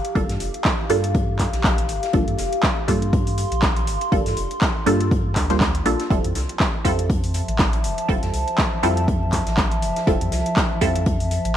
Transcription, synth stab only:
Already playing: G3 A#3 D4 F4 A4
0.15 G3 A#3 D4 F4 A4
0.90 G3 A#3 D4 F4 A4
2.13 G3 A#3 D4 F4 A4
2.88 G3 A#3 D4 F4 A4
4.12 G3 A#3 D4 F4 A4
4.86 G3 A#3 D4 F4 A4
5.50 G3 A#3 D4 F4 C5
5.85 G3 A#3 D4 F4 A4
6.10 G3 C4 E4 F4 A4
6.84 G3 C4 E4 F4 A4
8.08 G3 C4 E4 F4 A4
8.83 G3 C4 E4 F4 A4
10.07 G3 C4 E4 F4 A4
10.81 G3 C4 E4 F4 A4

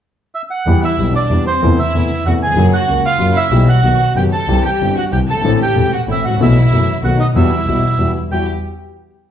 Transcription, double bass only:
0.66 E2
0.98 B1
1.29 E2
1.63 E2
1.94 E2
2.25 E2
2.57 F#1
2.88 C#2
3.19 F#1
3.50 B1
3.83 B1
4.15 F#1
4.48 C2
4.80 G1
5.12 C2
5.28 G1
5.45 A1
5.76 E1
6.07 A1
6.24 A1
6.39 B1
6.71 F#1
7.02 B1
7.34 E2
7.65 B1
7.98 E2
8.31 E2

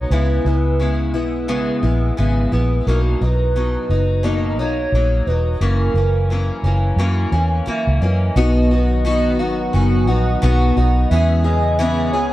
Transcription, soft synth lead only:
Already playing: C#5
0.10 B4
2.86 A#4
3.19 B4
4.23 D#5
4.59 C#5
5.26 B4
5.62 A#4
7.68 E5
8.00 D#5
8.71 D#5
9.39 F#5
9.74 G#5
10.07 F#5
11.10 E5
11.44 D#5
11.78 E5
12.12 C#5

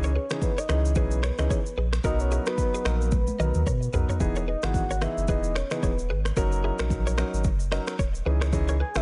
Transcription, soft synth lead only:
0.04 C#5
0.43 B4
0.58 D#5
0.97 B4
2.05 D#5
2.20 C#5
2.47 B4
2.86 A#4
3.13 B4
4.48 D#5
4.64 F#5
5.02 E5
5.29 D#5
5.56 C#5
5.72 B4
8.81 G#5
8.96 E5

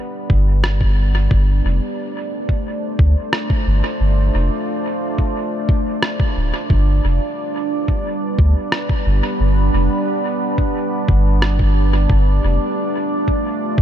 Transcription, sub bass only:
0.30 G1
1.31 G1
1.64 F1
2.99 D2
3.66 G1
4.00 G1
4.34 F1
6.36 D1
6.70 G1
7.04 F1
8.39 D2
9.06 G1
9.40 G1
9.73 F1
11.08 G1
12.10 G1
12.43 F1
13.78 D2

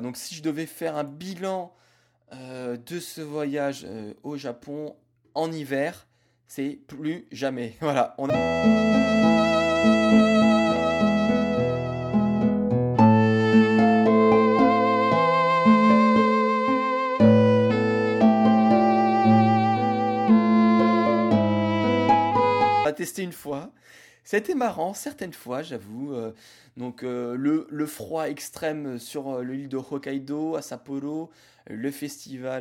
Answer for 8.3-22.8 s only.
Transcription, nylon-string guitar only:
8.33 E2
8.63 A3
8.93 A3 C4
9.23 E3
9.83 A3
10.11 A3 C4
10.41 E3
10.70 E2
11.01 G#3
11.28 G#3 B3
11.57 B2
12.13 G#3
12.41 G#3 B3
12.70 B2
12.98 A2 A5
13.53 A3
13.79 F5
14.06 A4 E5
14.32 G5
14.59 C4 F5
15.11 E3 E5
15.65 A3
15.90 D5
16.16 A4 C5
16.68 C4
17.20 A2 D5
17.70 B3
18.21 A3 E5
18.45 C5
18.70 F4 D5
19.24 A2
19.76 B3
20.28 A3
20.79 F4 C5
21.06 D5
21.31 G#2 E5
21.84 B3
22.09 G#5
22.35 B4 B5
22.61 G#5

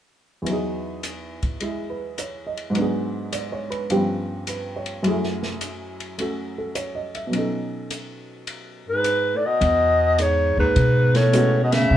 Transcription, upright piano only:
0.42 E2 E3
0.47 F#3 D#4
0.53 G#4
1.61 G#3 E4 G#4
1.90 B4
2.19 C#5
2.47 D#5
2.70 G#2 F#3
2.76 B3 D4
2.81 G#4
3.33 D5
3.52 C#5
3.70 B4
3.90 G2 F3 B3 C#4 G4
4.49 B4
4.76 C#5
5.03 F#2 F#3 A3
5.07 E4 G#4
6.18 A3 C#4 F#4 A4
6.58 A4
6.75 C#5
6.95 D#5
7.15 E5
7.27 B2 F#3
7.32 C#4 D#4
7.39 A4
11.33 G#3 B3 C#4 F#4

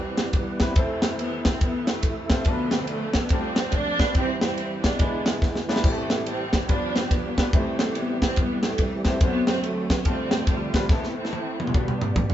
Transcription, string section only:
Already playing: E3 G3 C4
0.36 E3 G3 B3
0.77 C3 E3 A3
1.19 B3
1.47 C4
1.64 E3 B3
1.90 C3 E3 A3
2.48 D3 F3 B3
2.75 C4
2.89 A3
3.17 B3
3.32 F3 A3 C4
3.74 F3 A3 D4
4.15 E3 G3 C4
4.41 E3 G3 C4
4.84 G#3 B3 D4
5.85 C3 E3 A3
6.28 E3 G3 C4
6.70 F3 B3 D4
6.97 C4
7.12 D3 F3 B3
7.54 C3 E3 A3
7.96 B3
8.23 C4
8.38 E3 G3 B3
8.64 C3 E3 A3
9.22 F#3 B3
9.49 C4
9.64 A3
9.92 B3
10.06 F3 A3 C4
10.49 C3 D3 G3
10.90 E3 B3
11.17 E3 A3 C4
11.58 D3 G3 B3

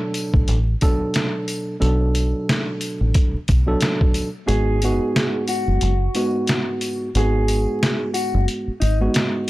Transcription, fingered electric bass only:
0.34 A1
0.49 A1
1.82 B1
3.01 A1
3.34 muted fingered electric bass stroke
3.49 B1
4.48 G#1
5.68 F#1
5.82 F#1
7.15 G#1
8.34 F#1
8.68 muted fingered electric bass stroke
8.82 G#1

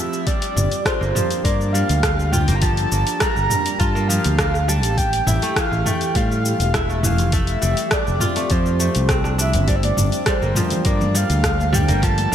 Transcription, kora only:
Already playing: F3 G3 A3 F4
0.27 G3
0.85 F4
1.01 A#3
1.15 F3
1.45 A#3
1.74 G3
2.33 F4
2.48 A#3
2.62 F3
2.92 A#3
3.21 G3
3.79 F4
3.95 A#3
4.09 F3
4.39 A#3
4.68 G3
5.27 E4
5.42 A3
5.57 E3
5.86 A3
6.15 G3
6.74 E4
6.90 A3
7.03 E3
7.33 A3
7.62 G3
8.21 F4
8.36 A3
8.51 F3
8.80 A3
9.09 C4
9.24 D4
9.38 D4
9.68 G3
10.26 G3
10.42 A#3
10.56 F3
10.85 A#3
11.14 G3
11.73 G3
11.88 A#3
12.02 F3

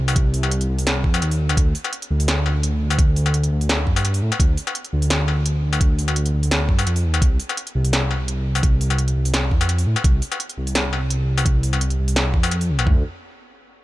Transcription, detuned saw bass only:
Already playing: C2
0.69 C2
1.04 F2
1.22 D#2
1.40 D2
1.57 D2
2.10 D2
3.52 D2
3.87 G2
4.22 A2
4.40 D2
4.93 D2
6.33 D2
6.69 G2
6.86 F2
7.04 D#2
7.22 C2
7.75 C2
9.16 C2
9.51 F2
9.87 A2
10.04 C2
10.57 C2
11.98 C2
12.34 F2
12.69 C2
12.79 A#1
12.87 D2

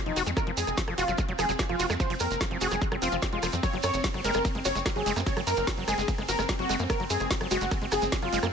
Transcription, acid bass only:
0.06 F3
0.16 F#4
0.27 G#3
0.37 F3
0.47 F3
0.78 F3
0.88 F3
0.98 F#4
1.08 F#3
1.18 G#3
1.28 F#3
1.39 F3
1.49 F#3
1.59 F3
1.69 F3
1.80 F#4
1.90 G#3
2.00 F3
2.10 F3
2.41 F3
2.51 F3
2.61 F#4
2.71 F#3
2.82 G#3
2.92 F#3
3.02 C4
3.12 F3
3.22 C4
3.33 G#3
3.43 F3
3.53 F3
3.63 F#3
3.73 F#3
4.04 F#3
4.14 F#3
4.24 G#3
4.35 G#3
4.45 A#3
4.55 G#3
4.65 F#4
4.75 G#3
4.86 F#3
4.96 F#3
5.06 G#3
5.16 A#3
5.26 F#3
5.37 F#3
5.67 F#3
5.77 F#3
5.88 G#3
5.98 G#3
6.08 A#3
6.18 G#3
6.29 F#4
6.39 G#3
6.49 F#3
6.59 F#3
6.69 G#3
6.80 A#3
6.90 F#3
7.00 F#3
7.31 F#3
7.41 F#3
7.51 G#3
7.61 G#3
7.71 A#3
7.82 G#3
7.92 F#4
8.02 G#3
8.12 F#3
8.22 F#3
8.33 G#3
8.43 A#3

